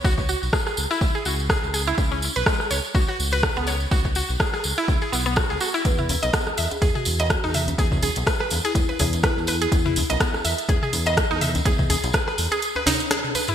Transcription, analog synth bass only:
X:1
M:4/4
L:1/16
Q:"Swing 16ths" 1/4=124
K:E
V:1 name="Analog synth bass" clef=bass
C,,2 z B,,, z2 C,, z C,, z C,,2 z C,,2 z | C,,2 z B,,, z2 C,, z C,, z C,,2 z C,,2 z | C,,2 z B,,, z2 C,, z C,, z B,,,2 z C,, z2 | E,,2 z B,,, z2 E,, z E,, z E,,2 z E,,2 z |
E,,2 z B,,, z2 E,, z E,, z E,,2 z E,,2 z | E,,2 z B,,, z2 E,, z E,, z E,,2 z E,,2 z | E,,2 z B,,, z2 E,, z8 z |]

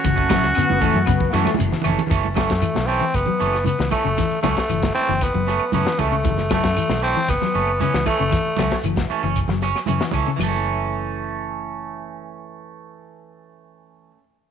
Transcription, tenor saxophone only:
X:1
M:4/4
L:1/8
Q:1/4=116
K:F#m
V:1 name="Tenor saxophone"
z8 | z A,2 ^B, =B,2 B, A,- | A, A,2 ^B, =B,2 B, A,- | A, A,2 ^B, =B,2 B, A,- |
A,2 z6 | z8 | z8 |]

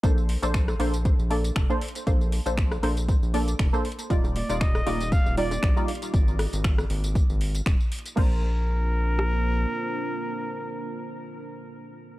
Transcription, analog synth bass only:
X:1
M:4/4
L:1/16
Q:"Swing 16ths" 1/4=118
K:Bb
V:1 name="Analog synth bass" clef=bass
B,,,3 B,,,3 B,,,3 B,,,3 F,,, z3 | B,,,3 B,,,3 B,,,3 B,,,3 F,,, z3 | E,,,3 E,,,3 E,,,3 E,,,3 B,,, z3 | _A,,,3 A,,,3 A,,,3 A,,,3 E,,, z3 |
B,,,12 z4 | z16 |]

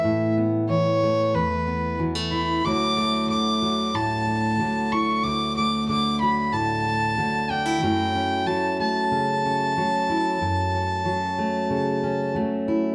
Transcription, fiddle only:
X:1
M:4/4
L:1/8
Q:1/4=93
K:D
V:1 name="Fiddle"
e z c2 B2 z b | d'2 d'2 a3 c' | d' d' d' b a3 g- | g2 a a4- a- |
a6 z2 |]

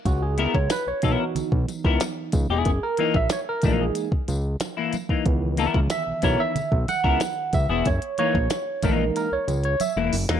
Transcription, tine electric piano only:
X:1
M:4/4
L:1/16
Q:1/4=92
K:C#dor
V:1 name="Tine electric piano"
F G2 c B c2 F2 z6 z | G A2 e c A2 G2 z6 z | z4 e2 c e3 f4 e2 | c2 c4 A2 A c2 c e2 z2 |]
V:2 name="Tine electric piano"
z6 [E,B,D]8- [E,B,D]2 | z6 [E,G,A,D]2 z8 | [D,E,B,]6 [E,B,D]2 z8 | z6 [E,G,A,D]2 z8 |]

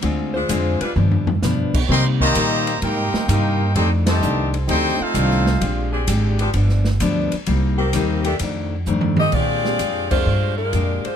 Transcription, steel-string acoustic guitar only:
X:1
M:4/4
L:1/8
Q:"Swing" 1/4=129
K:Fmix
V:1 name="Steel-string acoustic guitar" clef=bass
[D,_A,CF] z [D,A,CF] z [G,,F,=B,D] z [G,,F,B,D] z | [C,G,B,E] z [C,G,B,E] z [C,G,B,E] z [C,G,B,E] z | [F,,E,A,D] z [F,,E,A,D] z [F,,E,A,D] z [F,,E,A,D] z | [B,,_A,DG] z [B,,A,DG] z [G,,F,=B,D] z [G,,F,B,D] z |
[C,G,B,E] z [C,G,B,E] z [F,,E,A,D] z [F,,E,A,D] z | [K:Bbmix] [B,,A,DG] z [B,,A,DG] z [B,,A,DG] z [B,,A,DG] z |]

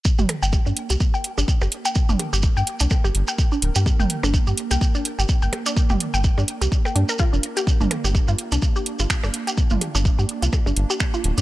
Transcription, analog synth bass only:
X:1
M:4/4
L:1/16
Q:"Swing 16ths" 1/4=126
K:Gm
V:1 name="Analog synth bass" clef=bass
z G,,, z G,,, z G,, z C,, z3 G,,, z G,,, z2 | z G,,, z G,,, z G,, z C,, z G,,, G,,, z3 D,,, G,, | z G,,, z G,,, z G,, z C,, z3 G,,, z G,,, z2 | z G,,, z G,,, z G,, z C,, z2 G,, z2 F,,, z2 |
z G,,, z G,,, z G,, z C,, z3 G,,, z G,,, z2 | z G,,, z G,,, z G,, z C,, z G,,, G,,, z3 D,,, G,, |]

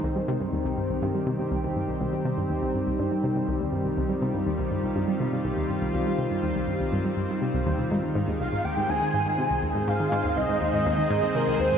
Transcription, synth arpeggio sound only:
X:1
M:4/4
L:1/16
Q:1/4=122
K:Cm
V:1 name="Synth arpeggio sound" clef=bass
C,, G, C, G,, E,, C,, G,, C,, G,, G, C, C, C,, E,, G,, C,, | C,, G, C, G,, E,, C,, G,, C,, G,, G, C, C, C,, E,, G,, C,, | C,, G, C, G,, E,, C,, G,, C,, G,, G, C, C, C,, E,, G,, C,, | C,, G, C, G,, E,, C,, G,, C,, G,, G, G,, G,, C, C,, E,, C, |
A,, E, A,, E,, C,, A,, E,, A,, E,, E, A,, A,, C, C,, E,, A,, | A,, E, A,, E,, C,, A,, E,, A,, E,, E, A,, A,, C, C,, E,, A,, |]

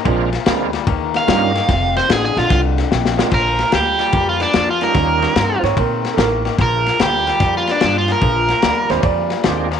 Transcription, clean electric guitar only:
X:1
M:4/4
L:1/8
Q:"Swing" 1/4=147
K:Bbmix
V:1 name="Clean electric guitar" clef=bass
[B,,F,]2 [B,,G,] [B,,G,] [E,B,]2 [E,B,] [E,B,] | [F,,C,]2 [F,,D,] [F,,D,] [F,,D,]2 [F,,C,] [F,,C,] | [B,,F,]2 [B,,G,] [B,,G,] [B,,G,]2 [B,,F,] [B,,F,] | [E,B,]2 [E,C] [E,C] [E,C]2 [E,B,] [E,B,] |
[B,,F,]2 [B,,G,] [B,,G,] [B,,G,]2 [B,,F,] [B,,F,] | [B,,F,]2 [B,,G,] [B,,G,] [B,,G,]2 [B,,F,] [B,,F,] |]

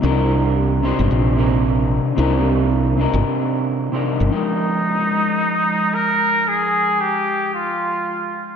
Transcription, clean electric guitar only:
X:1
M:4/4
L:1/16
Q:"Swing 16ths" 1/4=112
K:Fdor
V:1 name="Clean electric guitar"
[C,CDEB]6 [C,CDEc]4 [C,CDEB]6 | [C,CDEB]6 [C,CDEB]6- [C,CDEB] [C,CDEB]3 | [F,A,CEBg]16- | [F,A,CEBg]16 |]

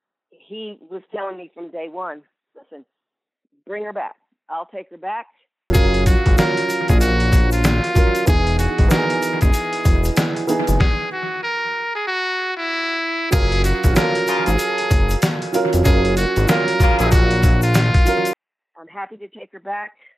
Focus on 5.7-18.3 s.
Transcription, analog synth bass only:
X:1
M:4/4
L:1/16
Q:"Swing 16ths" 1/4=95
K:F#
V:1 name="Analog synth bass" clef=bass
F,,,3 G,,, z3 A,,,6 z3 | =E,,,3 G,,, z3 F,,, z2 E,,,2 z3 F,,, | z16 | F,,,3 A,,, z3 G,,, z2 F,,,2 z3 E,,, |
F,,,3 G,,, z3 A,,,6 z3 |]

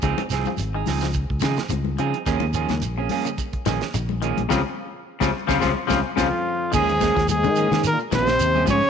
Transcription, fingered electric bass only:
X:1
M:4/4
L:1/16
Q:"Swing 16ths" 1/4=108
K:Dblyd
V:1 name="Fingered electric bass" clef=bass
D,, z C,, z A,,,2 D,,3 D,, D, z D,,2 D, z | E,, E,,2 E,, B,,,2 z4 B,,, z B,,,3 B,,, | D,, z4 D,, z D,, D,, z D,, z D,, z3 | E,,3 E,,2 E,2 E,2 z B,,,2 E,,2 A,, z |]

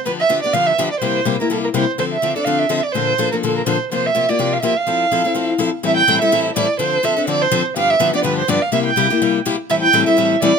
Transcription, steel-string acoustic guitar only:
X:1
M:4/4
L:1/8
Q:"Swing" 1/4=249
K:Cmix
V:1 name="Steel-string acoustic guitar"
[D,F,=B,DG] z [D,F,B,DG] [B,DG] [D,F,B,DG] z [D,F,B,DG] z | [C,G,B,EG] z [C,G,B,EG] [B,EG] [C,G,B,EG] z [C,G,B,EG] z | [D,F,CDA] z [D,F,CDA] [CDA] [D,F,CDA] z [D,F,CDA] z | [B,,D,F,B,DA] z [B,,D,F,B,DA] [F,B,DA] [B,,D,F,B,DA] z [B,,D,F,B,DA] z |
[C,F,B,FG] z [C,F,B,FG] [B,FG] [C,F,B,FG] z [C,F,B,FG] z | [F,CEA] z [F,CEA] [CEA] [F,CEA] z [F,CEA] z | [A,,E,G,CEA] z [A,,E,G,CEA] [G,CEA] [A,,E,G,CEA] z [A,,E,G,CEA] z | [D,F,CDA] z [D,F,CDA] [CDA] [D,F,CDA] z [D,F,CDA] z |
[G,,D,F,=B,DG] z [G,,D,F,B,DG] [F,B,DG] [G,,D,F,B,DG] z [G,,D,F,B,DG] z | [C,G,B,EG] z [C,G,B,EG] [B,EG] [C,G,B,EG] z [C,G,B,EG] z | [A,,E,G,CEA] z [A,,E,G,CEA] [G,CEA] [A,,E,G,CEA] z [A,,E,G,CEA] z |]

